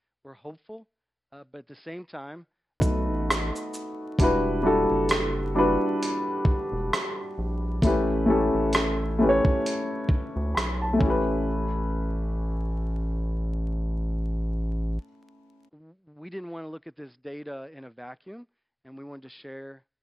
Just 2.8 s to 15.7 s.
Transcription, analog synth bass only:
Already playing: B1
3.09 A1
4.19 E1
4.91 F#1
6.72 E1
7.38 A#1
7.83 A1
8.54 A1
10.36 D2
10.56 B1
11.01 A1

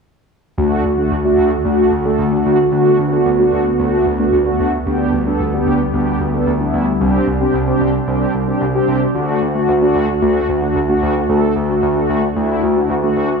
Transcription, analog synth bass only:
0.58 D2
0.85 D2
1.11 D2
1.38 D2
1.65 D2
1.92 D2
2.19 D2
2.46 D2
2.72 D2
2.99 D2
3.26 D2
3.52 D2
3.79 D2
4.06 D2
4.32 D2
4.60 D2
4.86 D2
5.13 D2
5.40 D2
5.66 D2
5.93 D2
6.20 D2
6.47 D2
6.74 D2
7.01 C2
7.27 C2
7.54 C2
7.81 C2
8.07 C2
8.34 C2
8.61 C2
8.88 C2
9.15 D2
9.42 D2
9.68 D2
9.95 D2
10.22 D2
10.49 D2
10.75 D2
11.02 D2
11.29 D2
11.56 D2
11.82 D2
12.09 D2
12.36 D2
12.63 D2
12.90 D2
13.17 D2

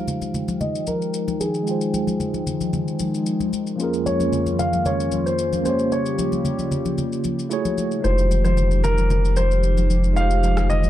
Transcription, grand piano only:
Already playing: F5
0.61 D#5
0.87 A#4
1.40 G#4
4.06 C#5
4.59 F5
4.86 C#5
5.26 C5
5.65 C5
5.92 C#5
8.04 C5
8.44 C5
8.84 A#4
9.37 C5
10.16 F5
10.70 D#5

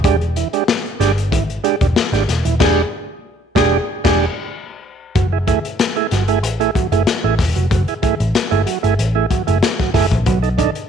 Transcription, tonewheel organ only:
0.04 G#3 D4 G4
0.37 E3
0.53 G#3 D4 G4
1.00 G#3 D4 G4
1.32 E3
1.64 G#3 D4 G4
1.81 D4 G4
2.13 G#3 D4 G4
2.45 E3
2.60 G#3 D4 G4
3.55 G#3 D4 G4
4.04 G#3 D4 G4
5.15 F#3
5.32 E4 G#4
5.47 A3 E4 G#4
5.96 A3 E4 G#4
6.12 F#3
6.28 A3 E4 G#4
6.60 A3 E4 G#4
6.75 F#3
6.92 A3 E4 G#4
7.24 A3 E4 G#4
7.56 F#3
7.70 F#3
7.88 E4 G#4
8.02 A3 E4 G#4
8.51 A3 E4 G#4
8.66 F#3
8.83 A3 E4 G#4
9.15 A3 E4 G#4
9.30 F#3
9.47 A3 E4 G#4
9.63 E4 G#4
9.80 F#3
9.94 A3 E4 G#4
10.26 B2 F#3
10.42 D#4 A4
10.58 D4 D#4 A4

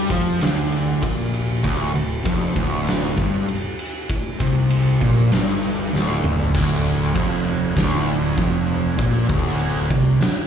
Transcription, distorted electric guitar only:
0.10 F3
0.42 D3
1.02 A#2
1.63 D2
1.94 D2
2.25 F2
2.55 D2
3.16 G2
4.40 C3
5.00 A#2
5.32 G2
5.93 D2
6.54 D2
7.15 F2
7.76 D2
8.38 F2
8.98 A#2
9.29 D2
9.90 C3
10.20 muted distorted electric guitar stroke

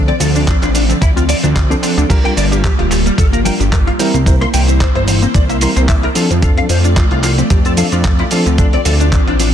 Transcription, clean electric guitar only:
0.08 D5
0.20 A4
0.35 D4
0.48 D4
0.63 D4
0.75 D4
0.89 D3
1.02 E4
1.16 F4
1.29 D5
1.43 D4
1.55 F4
1.70 C4
1.83 D4
1.98 D3
2.10 G4
2.25 G5
2.37 D5
2.52 G4
2.64 G4
2.79 G4
2.91 G4
3.06 G3
3.18 A4
3.33 A#4
3.45 G5
3.60 G4
3.72 A#4
3.87 F4
3.99 C5
4.14 C4
4.27 C5
4.41 C6
4.54 G5
4.69 C5
4.81 C5
4.96 C5
5.08 C5
5.23 C4
5.35 D5
5.50 E5
5.62 C6
5.77 C5
5.89 E5
6.04 A#4
6.16 F4
6.31 F3
6.43 F4
6.58 F5
6.70 C5
6.85 F4
6.97 F4
7.12 F4
7.23 F4
7.38 F3
7.50 G4
7.66 A4
7.78 F5
7.92 F4
8.05 A4
8.20 E4
8.31 F4
8.46 F3
8.58 D4
8.73 D5
8.85 A4
9.00 D4
9.12 D4
9.27 D4
9.40 D4

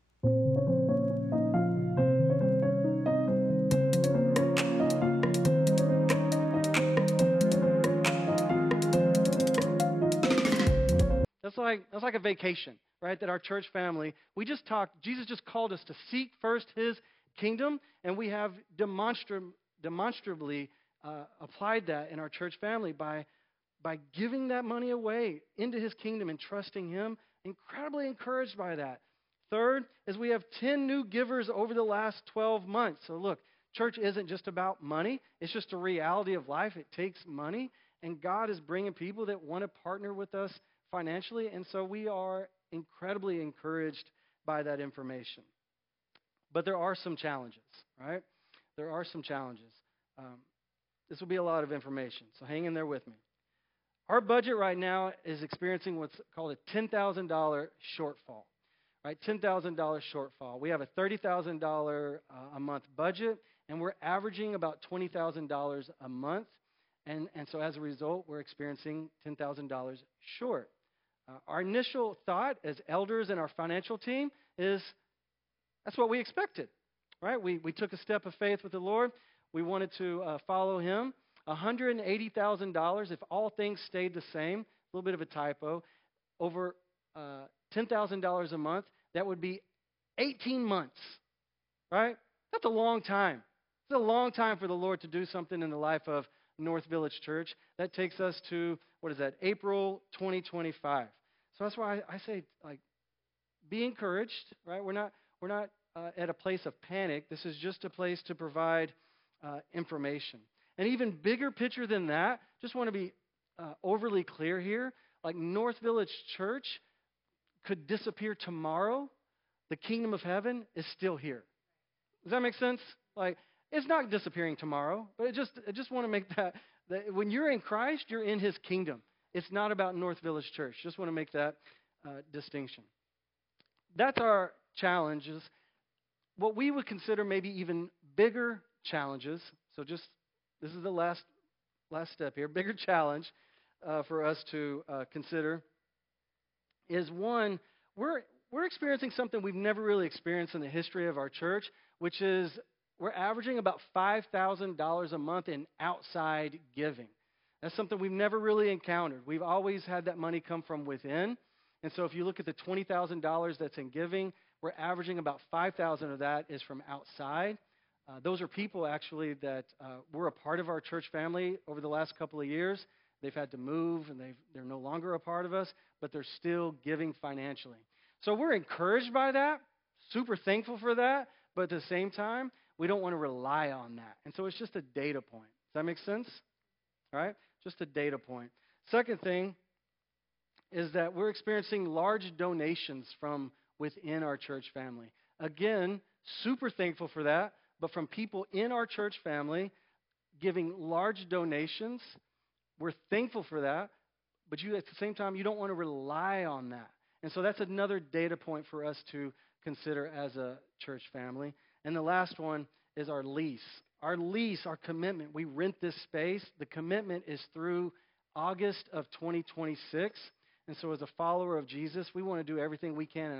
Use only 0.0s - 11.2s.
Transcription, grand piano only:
0.23 C4 C5
0.56 C#4 C#5
0.67 C4 C5
0.88 C#4 C#5
1.32 D#4 D#5
1.54 F4 F5
1.97 C4 C5
2.30 C#4 C#5
2.41 C4 C5
2.62 C#4 C#5
3.06 D#4 D#5
3.27 C4 C5
3.71 C4 C5
4.04 C#4 C#5
4.14 C4 C5
4.36 C#4 C#5
4.80 D#4 D#5
5.01 F4 F5
5.45 C4 C5
5.78 C#4 C#5
5.88 C4 C5
6.10 C#4 C#5
6.54 D#4 D#5
6.75 C4 C5
7.19 C4 C5
7.52 C#4 C#5
7.62 C4 C5
7.84 C#4 C#5
8.27 D#4 D#5
8.49 F4 F5
8.93 C4 C5
9.25 C#4 C#5
9.36 C4 C5
9.58 C#4 C#5
10.02 D#4 D#5
10.23 C4 C5
10.67 C4 C5
10.99 C#4 C#5
11.10 C4 C5

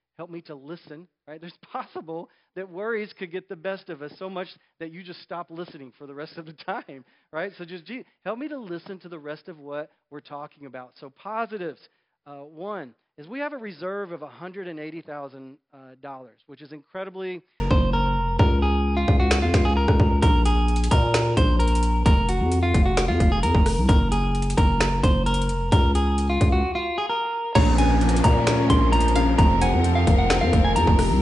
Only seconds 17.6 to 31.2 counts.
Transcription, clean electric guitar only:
17.71 C5
17.93 A#4
18.39 A#4
18.62 G#4
18.97 F4
19.20 F#4
19.42 F4
19.65 G#4
19.77 A#4
20.22 A#4
20.46 G#4
20.91 A#4
21.37 C5
21.60 A#4
22.06 A#4
22.29 F#4
22.63 F4
22.86 F#4
23.08 F4
23.32 G#4
23.43 A#4
23.89 A#4
24.12 G#4
24.57 A#4
25.03 C5
25.26 A#4
25.72 A#4
25.95 G#4
26.30 F4
26.52 F#4
26.75 F4
26.98 G#4
27.09 A#4
27.55 A#5
27.78 G#5
28.24 A#5
28.70 C6
28.92 A#5
29.38 A#5
29.62 F#5
29.95 F5
30.19 F#5
30.41 F5
30.65 G#5
30.76 A#5

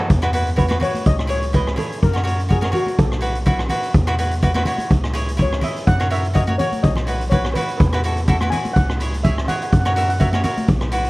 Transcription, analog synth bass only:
0.10 E2
1.06 C#2
2.03 F#2
2.99 B1
3.94 E2
4.91 C#2
5.87 F#2
6.84 B1
7.80 E2
8.76 C#2
9.72 F#2
10.68 B1

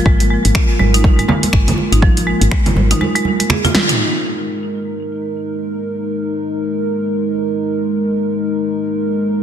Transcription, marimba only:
0.06 G#3
0.31 G#3
0.80 G#3
0.94 D#4
1.19 G#3
1.29 G#3
1.53 G#3
1.92 D#4
2.02 F3
2.27 G#3
2.52 G#3
2.91 D#4
3.01 G#3
3.15 G#3
3.40 G#3
3.50 G#4
3.65 F4
3.75 G#3
3.89 D#4

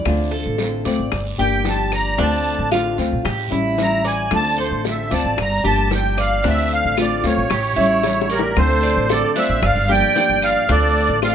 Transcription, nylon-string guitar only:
0.06 D3 A3 C4 F4
0.58 D3 A3 C4 F4
0.85 A3 C4 F4
1.12 muted nylon-string guitar stroke
1.38 F3 A#3 D4 G4
1.65 F3 A#3 D4 G4
2.17 D3 A3 C4 F4
2.71 D3 A3 C4 F4
2.98 A3 C4 F4
3.24 muted nylon-string guitar stroke
3.50 G3 C#4 E4
3.78 E3 G3 C#4 E4
4.31 D3 A3 C4 F4
4.85 D3 A3 C4 F4
5.11 A3 C4 F4
5.37 muted nylon-string guitar stroke
5.64 F3 A#3 D4 G4
5.90 F3 A#3 D4 G4
6.43 D3 A3 C4 F4
6.97 D3 A3 C4 F4
7.24 A3 C4 F4
7.50 muted nylon-string guitar stroke
7.76 G3 C#4 E4
8.03 E3 G3 C#4 E4
8.55 D3 A3 C4 F4
9.10 D3 A3 C4 F4
9.36 A3 C4 F4
9.62 muted nylon-string guitar stroke
9.89 F3 A#3 D4 G4
10.16 F3 A#3 D4 G4
10.69 D3 A3 C4 F4
11.22 D3 A3 C4 F4

